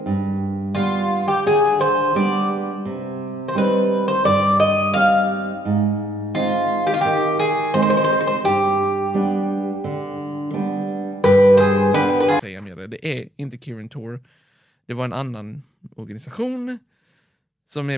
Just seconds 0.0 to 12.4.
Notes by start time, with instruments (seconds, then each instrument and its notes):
0.06 nylon-string guitar G2
0.75 nylon-string guitar G3 B3 D4, bouzouki F4
1.28 bouzouki G4
1.46 nylon-string guitar D3, bouzouki G#4
1.81 bouzouki C5
2.15 nylon-string guitar G3 B3 D4, bouzouki D5
2.85 nylon-string guitar C3
3.48 bouzouki C5
3.55 nylon-string guitar G3 C4 D#4, bouzouki B4
4.08 bouzouki C5
4.25 nylon-string guitar G2, bouzouki D5
4.60 bouzouki D#5
4.94 nylon-string guitar G3 C4 D#4, bouzouki F5
5.65 nylon-string guitar G#2
6.35 nylon-string guitar G#3 C4 D#4, bouzouki F4
6.87 bouzouki G4
6.94 bouzouki F4
7.01 nylon-string guitar D#3, bouzouki G4
7.39 bouzouki G#4
7.74 nylon-string guitar G#3 C4 D#4, bouzouki C5
7.82 bouzouki C5
7.90 bouzouki C5
7.97 bouzouki C5
8.04 bouzouki C5
8.13 bouzouki C5
8.20 bouzouki C5
8.27 bouzouki C5
8.44 nylon-string guitar G2, bouzouki G4
9.14 nylon-string guitar G3 B3 D4
9.84 nylon-string guitar D3
10.54 nylon-string guitar G3 B3 D4
11.24 nylon-string guitar G2, mandolin G4, bouzouki B4
11.57 mandolin G#4, bouzouki C5
11.93 nylon-string guitar D3 B3 D4, mandolin G4, bouzouki B4
12.20 mandolin G4, bouzouki B4
12.28 mandolin F4, bouzouki G#4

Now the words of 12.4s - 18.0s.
säga mer. Det är inte Kirin Tour. Det var en annan organisation som är